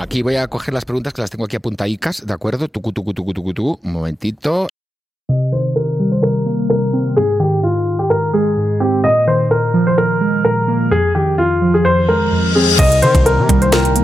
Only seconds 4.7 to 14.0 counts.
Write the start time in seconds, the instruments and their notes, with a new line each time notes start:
5.29 synth keys C3, grand piano D#5
5.52 synth keys D#3, grand piano C5
5.76 synth keys C3, grand piano A#4
5.99 synth keys G3
6.12 grand piano C5
6.23 synth keys C3, grand piano A#4
6.46 synth keys A#3
6.70 synth keys C3, grand piano A#4
6.93 synth keys C4
7.17 synth keys G#2, grand piano G#4
7.40 synth keys D#3, grand piano G4
7.63 synth keys G#2, grand piano F4
7.99 grand piano G4
8.10 synth keys G#2, grand piano A#4
8.33 synth keys G#3, grand piano G#4
8.57 synth keys G#2
8.80 synth keys C4, grand piano G4
9.04 synth keys A#2, grand piano D#5
9.27 synth keys D#3, grand piano C5
9.51 synth keys A#2, grand piano A#4
9.74 synth keys F3
9.87 grand piano C5
9.97 synth keys A#2, grand piano A#4
10.21 synth keys G#3
10.45 synth keys A#2, grand piano A#4
10.68 synth keys A#3
10.91 synth keys F2, grand piano G#4
11.15 synth keys D#3, grand piano G4
11.38 synth keys F2, grand piano F4
11.62 synth keys F3
11.74 grand piano G#4
11.85 synth keys F2, grand piano C5, reverse cymbal
12.09 synth keys G#3, grand piano A#4
12.32 synth keys F2
12.55 synth keys C4, grand piano G#4
12.79 808-style bass C2, synth keys C3, ambient pad A#3 C4 D#4 G5, grand piano D#5, kick, closed hi-hat, crash
12.92 closed hi-hat
13.02 synth keys D#3, 808-style bass D#3, grand piano C5, closed hi-hat
13.15 808-style bass C2, kick, closed hi-hat
13.26 synth keys C3, grand piano A#4, closed hi-hat
13.38 808-style bass C3
13.49 808-style bass C2, synth keys G3, kick, closed hi-hat
13.62 grand piano C5, closed hi-hat
13.72 synth keys C3, grand piano A#4, finger snap, snare, closed hi-hat
13.85 closed hi-hat
13.96 synth keys A#3, closed hi-hat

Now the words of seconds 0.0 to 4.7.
aquí voy a coger las preguntas que las tengo aquí apuntadicas, ¿de acuerdo? Tucu, tucu, tucu, tucu, tucu. Un momentito,